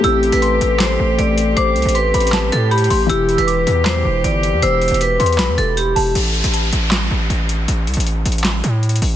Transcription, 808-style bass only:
X:1
M:4/4
L:1/16
Q:1/4=157
K:Ephr
V:1 name="808-style bass" clef=bass
A,,,3 A,,,3 A,,,4 A,,,2 A,,,4 | A,,,2 C,, A,,,3 A,,,4 A,,4 A,,,2 | E,,,3 E,,,3 E,,4 E,,,2 G,,,3 E,, | E,,,3 E,,,3 E,,2 B,,, E,, E,,,4 E,,,2 |
A,,,3 A,,,3 A,,,4 A,,,2 A,,,4 | A,,,2 C,, A,,,3 A,,,4 A,,4 A,,,2 |]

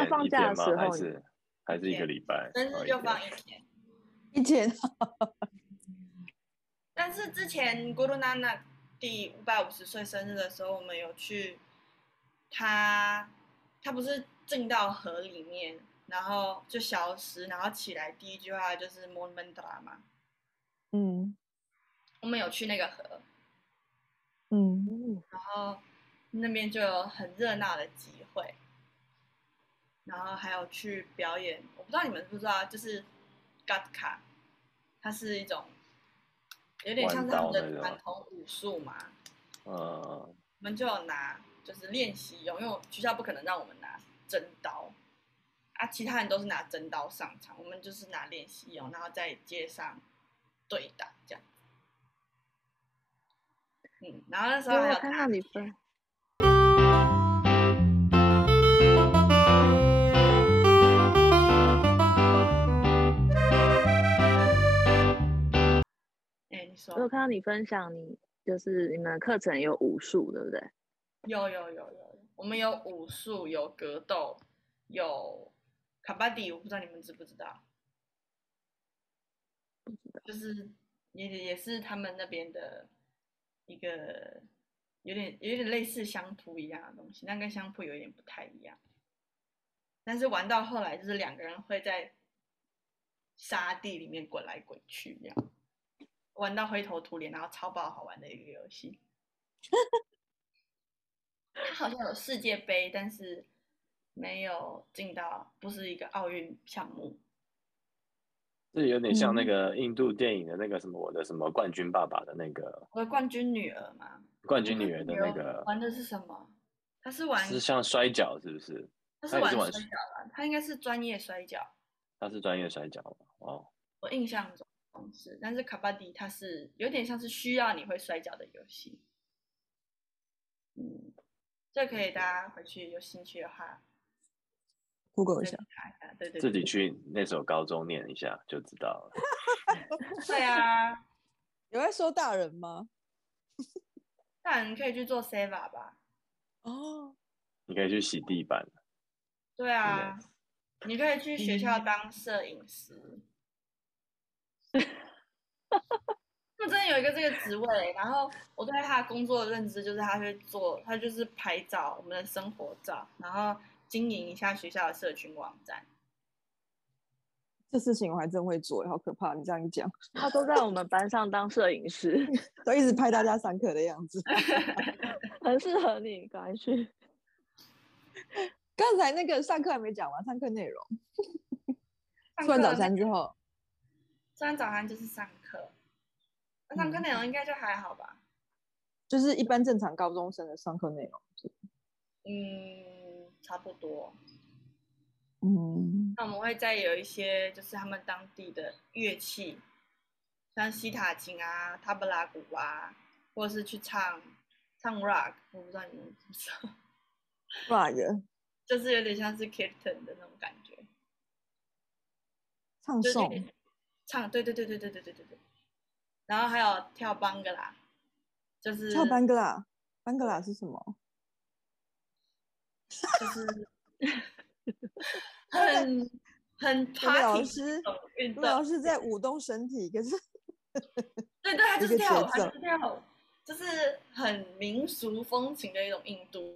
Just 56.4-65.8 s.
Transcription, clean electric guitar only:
X:1
M:4/4
L:1/8
Q:1/4=178
K:C
V:1 name="Clean electric guitar"
z2 [CEG] z3 [CEG] z | z2 [CFA] z3 [CFA] z | z2 [CFB] z3 [CFB] z | z2 [B,DG] z3 [B,DA] z |
z2 [B,DG] z3 [B,DG] z | z2 [CEG] z3 [CEG] z | z2 [B,DG] z3 [B,DG] z |]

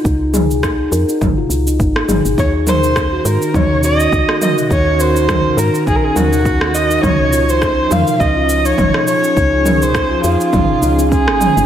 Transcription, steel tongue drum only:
X:1
M:4/4
L:1/16
Q:"Swing 16ths" 1/4=103
K:Db
V:1 name="Steel tongue drum"
E z A z E2 B E2 F z E E z A z | E2 B E2 G z E E z G2 E2 B E- | E G z E z4 E2 B E2 G z E | E z F2 E2 B E2 F z E E z F2 |
E2 B E2 F z E E z E D D A A E |]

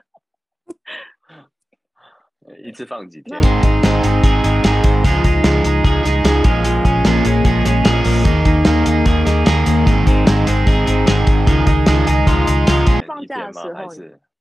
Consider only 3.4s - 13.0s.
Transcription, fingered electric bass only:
X:1
M:4/4
L:1/8
Q:1/4=149
K:Dblyd
V:1 name="Fingered electric bass" clef=bass
A,,, A,,, A,,, A,,, A,,, A,,, A,,, A,,, | D,, D,, D,, D,, D,, D,, D,, B,,,- | B,,, B,,, B,,, B,,, B,,, B,,, B,,, B,,, | E,, E,, E,, E,, E,, E,, E,, E,, |
A,,, A,,, A,,, A,,, A,,, A,,, A,,, A,,, | D,, D,, D,, D,, D,, D,, D,, B,,, |]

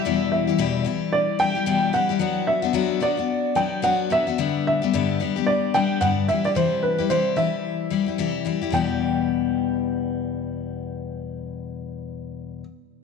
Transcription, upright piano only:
X:1
M:4/4
L:1/16
Q:"Swing 16ths" 1/4=111
K:Em
V:1 name="Upright piano"
e2 e4 z2 d2 g4 f2- | f2 e4 d4 g2 f2 e2- | e2 e4 z2 d2 g2 f2 e d | c2 B2 c2 e8 z2 |
g16- | g16 |]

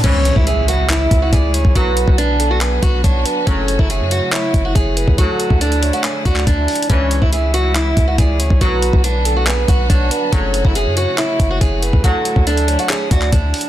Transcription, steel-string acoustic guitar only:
X:1
M:4/4
L:1/16
Q:1/4=140
K:C#phr
V:1 name="Steel-string acoustic guitar"
C3 E G2 F2 E3 F G4 | F4 D3 F G2 F2 D4 | C3 E G2 F2 E3 F G4 | F4 D3 F G2 F2 D4 |
C3 E G2 F2 E3 F G4 | F4 D3 F G2 F2 D4 | C3 E G2 F2 E3 F G4 | F4 D3 F G2 F2 D4 |]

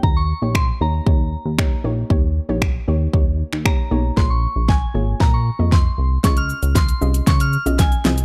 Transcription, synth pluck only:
X:1
M:4/4
L:1/16
Q:1/4=116
K:Ebmix
V:1 name="Synth pluck"
[B,EGd]2 z [B,EGd]2 z [B,EGd] z [B,EGd]3 z [B,EGd] z [B,EGd] z | [B,EGd]2 z [B,EGd]2 z [B,EGd] z [B,EGd]3 z [B,EGd] z [B,EGd] z | [B,FAd]4 z2 [B,FAd]3 z2 [B,FAe]3 z2 | [DFAe]4 z2 [DFAe]3 z2 [DFAe]3 [CFAe]2 |]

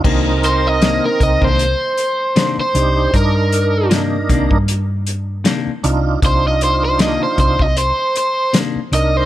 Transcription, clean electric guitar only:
X:1
M:4/4
L:1/16
Q:"Swing 16ths" 1/4=78
K:Cm
V:1 name="Clean electric guitar"
[C,E,B,D] z3 [C,E,B,D] z2 [E,B,D] z4 [C,E,B,D] z3 | z4 [C,E,B,D] z [C,E,B,D] z4 z [C,E,B,D] z3 | z4 [C,E,B,D] z6 z [C,E,B,D] z3 |]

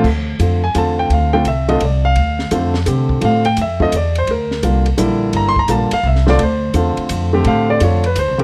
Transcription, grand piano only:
X:1
M:3/4
L:1/8
Q:"Swing" 1/4=170
K:Dm
V:1 name="Grand piano"
z3 ^g a =g | f g e _e d f- | f2 z4 | f g e _e d c |
B3 z3 | (3b c' b a f e d | c3 z3 | f d ^c =B =c z |]
V:2 name="Grand piano"
z2 [D,A,CF] z [D,A,CF]2- | [D,A,CF] [D,A,CF] z [D,A,CF] z2 | z2 [D,A,CF] z [D,A,CG]2 | [D,A,CF] z2 [D,A,CF] z2 |
z2 [D,G,B,F] z [D,G,B,E]2- | [D,G,B,E] z [D,G,B,F] z2 [D,A,CF] | z2 [D,A,CF]3 [D,A,CG]- | [D,A,CG]2 [D,A,CF] z2 [^C,A,=CG] |]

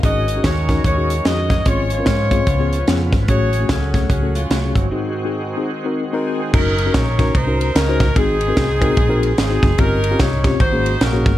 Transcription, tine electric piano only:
X:1
M:4/4
L:1/16
Q:"Swing" 1/4=148
K:Abmix
V:1 name="Tine electric piano"
[DEGA]2 z [DEGA]2 z [DEGB]2 z [DEGA]2 z [DEGA]2 z2 | [CDFA]2 z [CDFB]2 z [CDFA]2 z [_CDFA]2 z [CDFA]2 z2 | [=A,DG_A]2 z [=A,DG_A]2 z [=A,DG_A]2 z [=A,DG=A]2 z [A,DG_A]2 z2 | [CEGA]2 z [CEGA]2 z [CEGA]2 z [CEGB]2 z [CEGB]2 z2 |
[DEGB]2 z [DEGB]2 z [DEGB]2 z [DEGB]2 z2 [DEGc]2 z | [CEGA]2 z [CEGB]2 z [CEGB]2 z [CEGB]2 z2 [CEGA]2 z | [CDF=G]2 z [CDFG]2 z [CDFG]2 z [B,D_GA]2 z2 [B,DGA]2 z |]
V:2 name="Tine electric piano" clef=bass
A,,6 z8 z2 | A,,6 z2 D,6 z2 | =A,,6 z8 z2 | A,,6 z8 z2 |
z16 | A,,6 z8 z2 | =G,,6 z2 A,,6 z2 |]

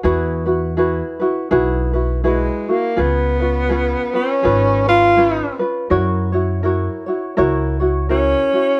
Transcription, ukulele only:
X:1
M:4/4
L:1/8
Q:"Swing" 1/4=82
K:Elyd
V:1 name="Ukulele"
[EFGB] [EFB] [EFGB] [EFB] [EFGB] [EFB] [EFGB] [EF] | [C^EGB] [CEB] [CEGB] [CEB] [CEGB] [CEB] [CEGB] [CEB] | [EFAc] [EFc] [EFAc] [EFc] [EFAc] [EFc] [EFAc] [EFc] |]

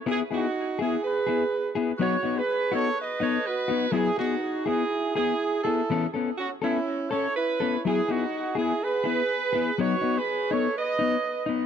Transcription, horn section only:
X:1
M:4/4
L:1/16
Q:"Swing 16ths" 1/4=123
K:E
V:1 name="Horn section"
[EG]2 [DF]4 [EG]2 [GB]6 z2 | [Fc]3 [GB]3 [Ac]2 [Bd]2 [Ac]2 [FB]4 | [EG]2 [DF]4 [EG]4 [EG]4 [EA]2- | [EA]2 z2 [CF]2 [CE]4 [Ac]2 [EB]4 |
[EG]2 [DF]4 [EG]2 [GB]8 | [Fc]3 [GB]3 [Ac]2 [Bd]6 z2 |]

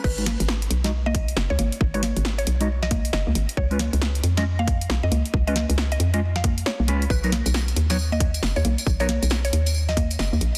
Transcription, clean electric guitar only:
X:1
M:4/4
L:1/16
Q:"Swing 16ths" 1/4=136
K:G#dor
V:1 name="Clean electric guitar"
z [G,DFB] z4 z [G,DFd] z8 | z [G,DFB] z4 z [G,DFd] z8 | z [G,CEB] z4 z [G,CEd] z8 | z [G,CEB] z4 z [G,CEd] z6 [G,CEB] z |
z [F,B,DA] z4 z [F,B,Dc] z8 | z [F,B,DA] z12 z2 |]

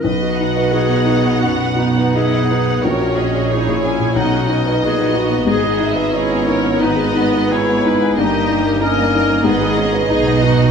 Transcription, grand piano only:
X:1
M:4/4
L:1/16
Q:1/4=90
K:B
V:1 name="Grand piano"
B,,, F D B D B, D B, F,, F D B D B, D B, | A,,, F C c C A,, C A,, B,,, F D B D B, D B, | G,, G D B D B, D B, D, G D B D B, D B, | =G,, A D A D A, D A, ^G,, G D B D B, D B, |]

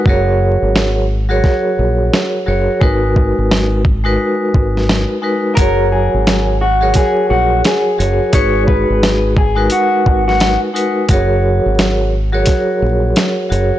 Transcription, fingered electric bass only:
X:1
M:4/4
L:1/16
Q:"Swing 16ths" 1/4=87
K:F#mix
V:1 name="Fingered electric bass" clef=bass
F,,,3 G,,,4- G,,, z2 A,,,2 z2 F,,, z | G,,,3 G,,,4- G,,, z2 G,,,3 z3 | F,,,3 G,,,4- G,,, z2 A,,,2 z2 F,,, z | G,,,3 G,,,4- G,,, z2 G,,,3 z3 |
F,,,3 G,,,4- G,,, z2 A,,,2 z2 F,,, z |]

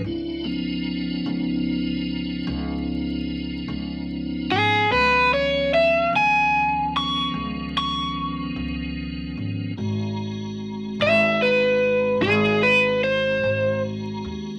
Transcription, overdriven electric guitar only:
X:1
M:12/8
L:1/8
Q:3/8=49
K:Dbmix
V:1 name="Overdriven electric guitar"
z8 z3 A | c d _f a2 d'2 d'4 z | z3 _f c2 A c =c2 z2 |]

